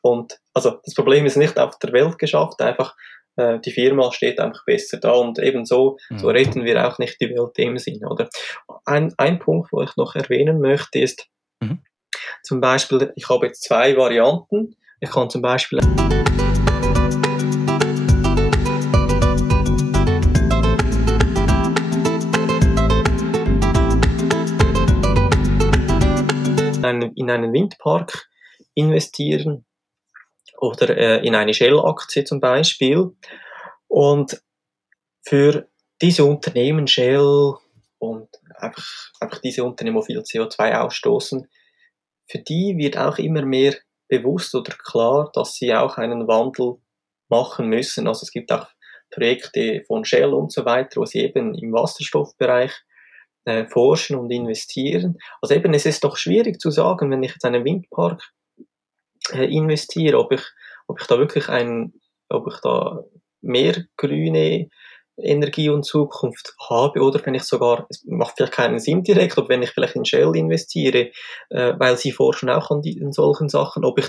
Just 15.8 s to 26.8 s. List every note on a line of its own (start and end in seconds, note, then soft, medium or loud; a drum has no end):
15.82 16.20 G1 loud
15.82 16.22 D3 medium
15.82 16.22 G3 medium
15.82 16.22 B3 medium
15.82 16.23 F#4 loud
15.82 kick loud
15.82 shaker medium
15.98 16.06 E4 medium
15.98 16.06 G4 medium
15.98 shaker medium
16.11 16.21 F#4 medium
16.11 16.20 A4 medium
16.26 16.75 G1 medium
16.26 16.42 D3 medium
16.26 16.42 G3 medium
16.26 16.42 B3 medium
16.26 16.42 F#4 medium
16.26 finger snap medium
16.26 kick medium
16.26 cross-stick loud
16.26 shaker soft
16.39 16.49 G4 medium
16.39 16.48 B4 medium
16.39 shaker medium
16.55 shaker medium
16.67 16.85 D3 medium
16.67 16.85 G3 medium
16.67 16.85 B3 medium
16.67 16.85 F#4 medium
16.67 16.77 B4 medium
16.67 16.77 D5 medium
16.67 finger snap medium
16.67 kick loud
16.67 cross-stick loud
16.83 17.07 F#1 medium
16.83 16.91 G4 medium
16.83 16.91 B4 medium
16.83 shaker medium
16.95 17.13 D3 medium
16.95 17.13 G3 medium
16.95 17.13 B3 medium
16.95 17.13 F#4 medium
16.95 17.06 B4 medium
16.95 17.05 D5 medium
16.95 kick medium
16.95 shaker medium
17.11 shaker medium
17.23 17.34 G4 medium
17.23 17.33 B4 medium
17.23 finger snap medium
17.23 cross-stick medium
17.39 17.55 D3 medium
17.39 17.55 G3 medium
17.39 17.55 B3 medium
17.39 17.55 F#4 medium
17.39 shaker medium
17.52 shaker medium
17.68 17.76 E4 medium
17.68 17.76 G4 medium
17.68 shaker medium
17.80 17.98 D3 medium
17.80 17.98 G3 medium
17.80 17.98 B3 medium
17.80 17.98 F#4 medium
17.80 17.91 F#4 medium
17.80 17.90 A4 medium
17.80 finger snap medium
17.80 cross-stick medium
17.80 shaker soft
17.96 shaker soft
18.08 18.46 G1 loud
18.08 18.49 D3 medium
18.08 18.49 G3 medium
18.08 18.49 B3 medium
18.08 18.49 F#4 medium
18.08 kick loud
18.08 shaker medium
18.24 18.33 E4 medium
18.24 18.32 G4 medium
18.24 shaker medium
18.37 18.47 F#4 medium
18.37 18.47 A4 medium
18.52 18.63 G1 medium
18.52 18.68 D3 medium
18.52 18.68 G3 medium
18.52 18.68 B3 medium
18.52 18.68 F#4 medium
18.52 finger snap medium
18.52 kick medium
18.52 cross-stick loud
18.52 shaker soft
18.65 18.76 G4 medium
18.65 18.75 B4 medium
18.65 shaker medium
18.81 shaker medium
18.93 19.42 F#1 medium
18.93 19.11 D3 medium
18.93 19.11 G3 medium
18.93 19.12 B3 medium
18.93 19.12 F#4 medium
18.93 19.04 B4 medium
18.93 19.03 D5 medium
18.93 kick loud
19.09 19.18 G4 medium
19.09 19.17 B4 medium
19.09 shaker medium
19.22 19.40 D3 medium
19.22 19.40 G3 medium
19.22 19.40 B3 medium
19.22 19.40 F#4 loud
19.22 19.32 B4 medium
19.22 19.32 D5 medium
19.22 kick medium
19.22 shaker medium
19.38 shaker medium
19.50 19.64 G1 medium
19.50 19.60 G4 medium
19.50 19.60 B4 medium
19.50 kick medium
19.50 shaker medium
19.65 19.77 F#1 loud
19.65 19.81 D3 medium
19.65 19.81 G3 medium
19.65 19.81 B3 medium
19.65 19.82 F#4 medium
19.65 shaker medium
19.78 high tom medium
19.78 shaker medium
19.94 20.05 G1 loud
19.94 20.10 D3 medium
19.94 20.10 G3 medium
19.94 20.10 B3 medium
19.94 20.02 E4 medium
19.94 20.10 F#4 medium
19.94 20.02 G4 medium
19.94 shaker medium
20.07 20.17 F#4 medium
20.07 20.16 A4 medium
20.07 mid tom medium
20.22 20.33 G1 medium
20.22 floor tom medium
20.22 shaker medium
20.35 20.73 A1 loud
20.35 20.75 E3 medium
20.35 20.75 A3 medium
20.35 20.75 C4 medium
20.35 20.75 G4 medium
20.35 kick loud
20.35 low conga medium
20.35 shaker medium
20.51 20.59 C5 medium
20.51 20.59 E5 medium
20.51 shaker medium
20.63 20.74 A4 medium
20.63 20.73 C5 medium
20.79 21.27 A1 medium
20.79 20.94 E3 medium
20.79 20.95 A3 medium
20.79 20.95 C4 medium
20.79 20.95 G4 medium
20.79 finger snap medium
20.79 kick medium
20.79 cross-stick loud
20.79 high conga medium
20.79 shaker soft
20.92 low conga medium
20.92 shaker medium
21.07 21.16 F#4 medium
21.07 21.15 A4 medium
21.07 shaker medium
21.19 21.38 E3 medium
21.19 21.38 A3 medium
21.19 21.38 C4 medium
21.19 21.38 G4 medium
21.19 finger snap medium
21.19 kick loud
21.19 cross-stick loud
21.19 high conga medium
21.19 low conga medium
21.36 21.60 G1 medium
21.36 21.44 E4 medium
21.36 21.44 G4 medium
21.36 shaker medium
21.48 21.66 E3 medium
21.48 21.66 A3 medium
21.48 21.66 C4 medium
21.48 21.67 E4 medium
21.48 21.66 G4 medium
21.48 21.66 G4 loud
21.48 kick medium
21.48 low conga medium
21.48 shaker medium
21.64 high conga medium
21.64 shaker medium
21.76 finger snap medium
21.76 cross-stick medium
21.92 22.08 E3 medium
21.92 22.08 A3 medium
21.92 22.08 C4 medium
21.92 22.08 G4 medium
21.92 high conga medium
21.92 shaker medium
22.05 22.15 E4 medium
22.05 22.15 A4 medium
22.05 shaker medium
22.21 shaker medium
22.33 22.51 E3 medium
22.33 22.51 A3 medium
22.33 22.51 C4 medium
22.33 22.51 G4 medium
22.33 22.44 A4 medium
22.33 22.43 C5 medium
22.33 finger snap medium
22.33 cross-stick medium
22.33 shaker soft
22.49 22.57 A4 medium
22.49 22.57 C5 medium
22.49 shaker soft
22.61 22.99 A1 loud
22.61 23.02 E3 medium
22.61 23.02 A3 medium
22.61 23.02 C4 medium
22.61 23.02 G4 loud
22.61 kick loud
22.61 low conga medium
22.61 shaker medium
22.77 22.86 C5 medium
22.77 22.85 E5 medium
22.77 shaker medium
22.90 23.00 A4 medium
22.90 23.00 C5 medium
23.05 23.16 A1 medium
23.05 23.21 E3 medium
23.05 23.21 A3 medium
23.05 23.21 C4 medium
23.05 23.21 G4 medium
23.05 finger snap loud
23.05 kick medium
23.05 cross-stick loud
23.05 high conga medium
23.05 shaker soft
23.18 low conga medium
23.18 shaker medium
23.34 23.42 F#4 medium
23.34 23.42 A4 medium
23.34 shaker medium
23.46 23.71 G1 medium
23.46 23.64 E3 medium
23.46 23.64 A3 medium
23.46 23.64 C4 medium
23.46 23.64 G4 medium
23.46 high conga medium
23.46 low conga medium
23.62 23.70 E4 medium
23.62 23.70 G4 medium
23.62 shaker medium
23.74 24.12 A1 loud
23.74 23.92 E3 medium
23.74 23.93 A3 medium
23.74 23.93 C4 medium
23.74 23.93 E4 medium
23.74 23.92 G4 medium
23.74 23.93 G4 loud
23.74 kick medium
23.74 low conga medium
23.74 shaker medium
23.90 high conga medium
23.90 shaker medium
24.03 finger snap medium
24.03 kick medium
24.03 cross-stick medium
24.18 24.34 E3 medium
24.18 24.34 A3 medium
24.18 24.34 C4 medium
24.18 24.34 G4 medium
24.18 high conga medium
24.18 shaker medium
24.30 24.41 E4 medium
24.30 24.41 A4 medium
24.30 finger snap medium
24.30 cross-stick medium
24.30 shaker medium
24.47 shaker medium
24.59 24.84 F#1 medium
24.59 24.77 E3 medium
24.59 24.77 A3 medium
24.59 24.78 C4 medium
24.59 24.78 G4 medium
24.59 24.70 A4 medium
24.59 24.69 C5 medium
24.59 finger snap medium
24.59 kick loud
24.59 cross-stick medium
24.59 shaker soft
24.75 24.84 A4 medium
24.75 24.83 C5 medium
24.75 shaker medium
24.88 25.25 G1 loud
24.88 25.28 D3 medium
24.88 25.28 G3 medium
24.88 25.28 B3 medium
24.88 25.28 F#4 loud
24.88 kick loud
24.88 low conga medium
24.88 shaker medium
25.03 25.12 B4 medium
25.03 25.11 D5 medium
25.03 shaker medium
25.16 25.26 G4 medium
25.16 25.26 B4 medium
25.16 mid tom loud
25.31 25.80 G1 medium
25.31 25.47 D3 medium
25.31 25.47 G3 medium
25.31 25.47 B3 medium
25.31 25.48 F#4 medium
25.31 finger snap medium
25.31 kick medium
25.31 cross-stick loud
25.31 high conga medium
25.31 shaker soft
25.44 low conga medium
25.44 shaker medium
25.60 25.69 F#4 medium
25.60 25.68 A4 medium
25.60 shaker medium
25.72 25.91 D3 medium
25.72 25.91 G3 medium
25.72 25.91 B3 medium
25.72 25.91 F#4 medium
25.72 finger snap medium
25.72 kick loud
25.72 cross-stick loud
25.72 high conga medium
25.72 low conga medium
25.88 26.13 F#1 medium
25.88 25.97 E4 medium
25.88 25.96 G4 medium
25.88 shaker medium
26.01 26.19 D3 medium
26.01 26.19 G3 medium
26.01 26.19 B3 medium
26.01 26.19 D4 medium
26.01 26.19 F#4 loud
26.01 26.19 G4 medium
26.01 kick medium
26.01 low conga medium
26.01 shaker medium
26.17 high conga medium
26.17 shaker medium
26.29 finger snap medium
26.29 cross-stick medium
26.45 26.60 D3 medium
26.45 26.61 G3 medium
26.45 26.61 B3 medium
26.45 26.61 F#4 medium
26.45 high conga medium
26.45 shaker medium
26.58 26.68 F#4 medium
26.58 26.67 A4 medium
26.58 shaker medium
26.73 shaker medium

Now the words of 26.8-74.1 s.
einen, in einen Windpark investieren oder äh, in eine Shell-Aktie zum Beispiel. Und für diese Unternehmen, Shell und einfach, einfach diese Unternehmen, die viel CO2 ausstoßen, für die wird auch immer mehr bewusst oder klar, dass sie auch einen Wandel machen müssen. Also es gibt auch Projekte von Shell und so weiter, wo sie eben im Wasserstoffbereich äh, forschen und investieren. Also eben, es ist doch schwierig zu sagen, wenn ich jetzt einen Windpark investiere, ob ich, ob ich da wirklich ein, ob ich da mehr grüne Energie und Zukunft habe oder wenn ich sogar, es macht vielleicht keinen Sinn direkt, ob wenn ich vielleicht in Shell investiere, äh, weil sie forschen auch an, die, an solchen Sachen, ob ich